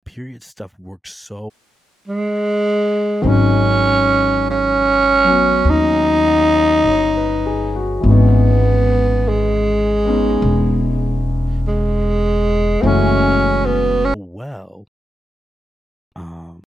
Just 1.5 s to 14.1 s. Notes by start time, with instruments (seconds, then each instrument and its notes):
2.08 tenor saxophone G#3
3.22 upright bass G#1, grand piano D#3 F#3 G#3, tenor saxophone C4
3.26 grand piano C#4 D#4, tenor saxophone C#4
4.50 tenor saxophone C#4
5.24 grand piano F#3 B3 C#4
5.65 upright bass D#2
5.70 tenor saxophone D#4
6.27 grand piano F#5
6.56 grand piano D#5
6.84 upright bass G1, grand piano C#5
7.17 grand piano B4
7.46 grand piano G#4
7.76 grand piano F#4
8.00 upright bass G#1, grand piano E3 G#3
8.06 grand piano B3 C#4, tenor saxophone B3
8.11 grand piano D#4
9.28 tenor saxophone G#3
10.05 grand piano B3 C#4 D#4
10.42 upright bass E1
11.67 tenor saxophone G#3
12.82 upright bass F#1, grand piano E3 G#3 A3 C#4, tenor saxophone C4
12.87 tenor saxophone C#4, grand piano F#4
13.65 tenor saxophone B3
14.05 tenor saxophone C#4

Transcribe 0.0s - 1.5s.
period stuff worked so